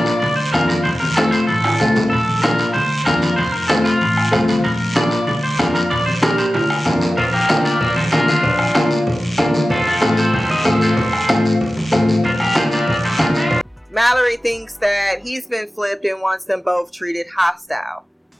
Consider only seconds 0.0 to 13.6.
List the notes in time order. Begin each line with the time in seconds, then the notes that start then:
Already playing: A#3 D4 F4 D5
0.06 high timbale, short guiro
0.20 D2 D5, high conga, low conga, high timbale, long guiro
0.36 C5
0.52 F2 A#3 D4 F4 A#4, bombo low, bombo rim, high conga, high timbale, low timbale, short guiro
0.68 A#4, high conga, high timbale, short guiro
0.84 F1 C5, bombo low, high conga, low conga, high timbale, long guiro
1.00 A#4, high conga
1.16 A3 C4 F4 A4, bombo rim, high conga, high timbale, short guiro
1.31 C5, high timbale, short guiro
1.47 A1 A4, high conga, low conga, high timbale, long guiro
1.64 bombo rim, high conga, high timbale
1.80 D2 A3 C4 F4, bombo low, bombo rim, low conga, low timbale, short guiro
1.96 C2, low conga, low timbale, short guiro
2.10 A#1 A4, bombo low, high conga, high timbale, long guiro
2.28 high conga
2.42 A#3 D4 F4 A#4, bombo rim, high conga, high timbale, short guiro
2.59 high timbale, short guiro
2.73 D2 C5, high conga, low conga, high timbale, long guiro
3.05 F2 A#3 D4 F4 A#4, bombo low, bombo rim, high conga, high timbale, short guiro
3.22 high conga, high timbale, short guiro
3.36 F1 C5, bombo low, high conga, high timbale, long guiro
3.52 A#4
3.68 A3 C4 F4 A4, bombo rim, high conga, high timbale, short guiro
3.84 F4, high timbale, short guiro
4.01 A1, high conga, low conga, high timbale, long guiro
4.17 bombo rim
4.32 C2 A3 C4 F4, bombo low, bombo rim, high conga, high timbale, short guiro
4.48 high conga, high timbale, short guiro
4.64 A#1 A#4, bombo low, high conga, high timbale, long guiro
4.96 A#3 D4 F4 D5, bombo rim, high conga, high timbale, short guiro
5.11 high timbale, short guiro
5.27 D2 D5, high conga, low conga, high timbale, long guiro
5.43 C5
5.59 F2 A#3 D4 F4 A#4, bombo low, bombo rim, high conga, high timbale, short guiro
5.75 A#4, high timbale, short guiro
5.90 A#1 D5, bombo low, high conga, high timbale, long guiro
6.06 C5, high conga
6.22 A#3 D4 G4 A#4, bombo rim, high conga, high timbale, short guiro
6.38 C5, high timbale, short guiro
6.54 D2 A#4, high conga, low conga, high timbale, long guiro
6.70 bombo rim, high timbale
6.85 F2 A#3 D4 F4, bombo low, bombo rim, high conga, low conga, low timbale, short guiro
7.01 low timbale, short guiro
7.17 A#1 F4 A#4, bombo low, cowbell, long guiro
7.33 G4 A#4, high conga
7.49 D2 A#3 D4 F4, bombo rim, cowbell, high conga, short guiro
7.65 A#4 D5, short guiro
7.81 A#1 A#4 D5, bombo low, cowbell, high conga, low conga, long guiro
7.96 A4 C5, high conga
8.12 D2 A#3 D4 F4 A#4, bombo rim, cowbell, high conga, low timbale, short guiro
8.28 D4 F4, high conga, short guiro
8.43 A#1, bombo low, cowbell, low conga, long guiro
8.59 bombo rim, high conga
8.75 D2 A#3 D4 F4, bombo rim, cowbell, high conga, short guiro
8.91 short guiro
9.07 A#1, bombo low, cowbell, high conga, low conga, long guiro
9.38 D2 A#3 D4 F4, bombo low, bombo rim, cowbell, high conga, low timbale, short guiro
9.54 high conga, short guiro
9.70 F1 F4 A4, bombo low, cowbell, low conga, long guiro
9.87 F4 A4, high conga
10.01 A1 A3 C4 F4, bombo rim, cowbell, high conga, short guiro
10.17 A4 C5, short guiro
10.34 F1 A4 C5, bombo low, cowbell, high conga, low conga, long guiro
10.49 C5 D#5, high conga
10.65 A1 A3 C4 F4 A4 C5, bombo low, bombo rim, cowbell, high conga, low timbale, short guiro
10.81 A4 C5, short guiro
10.97 F1, bombo low, cowbell, low conga, long guiro
11.13 bombo rim, high conga
11.29 A1 A3 C4 F4, bombo rim, cowbell, high conga, short guiro
11.45 short guiro
11.61 F1, bombo low, cowbell, high conga, low conga, long guiro
11.77 high conga
11.92 A1 A3 C4 F4, bombo low, bombo rim, cowbell, high conga, low timbale, short guiro
12.08 high conga, short guiro
12.24 A#1 F4 A#4, bombo low, cowbell, low conga, long guiro
12.40 G4 A#4, bombo rim, high conga
12.55 D2 A#3 D4 F4 C5, bombo rim, cowbell, high conga, short guiro
12.71 A#4 D5, short guiro
12.87 A#1 A#4 D5, bombo low, cowbell, high conga, low conga, long guiro
13.05 A4 C5
13.18 D2 A#3 D4 F4 A#4, bombo low, bombo rim, cowbell, high conga, low conga, low timbale, short guiro
13.35 D4 F4, short guiro
13.51 A#1, bombo low, cowbell, low conga, long guiro